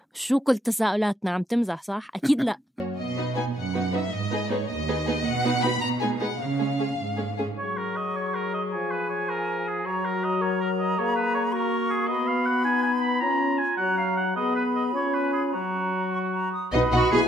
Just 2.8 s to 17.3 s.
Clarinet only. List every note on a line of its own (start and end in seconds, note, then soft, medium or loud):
7.58 9.87 G#4 soft
9.86 10.42 F#4 soft
10.41 10.97 A#4 soft
10.97 11.55 G#4 soft
11.53 12.08 F#4 medium
12.09 12.67 F#4 soft
12.65 13.23 D#4 medium
13.22 13.79 F4 soft
13.78 14.19 F#4 soft
14.36 14.94 G#4 soft
14.93 15.55 F4 soft
15.53 16.53 F#4 soft
16.73 17.27 B4 soft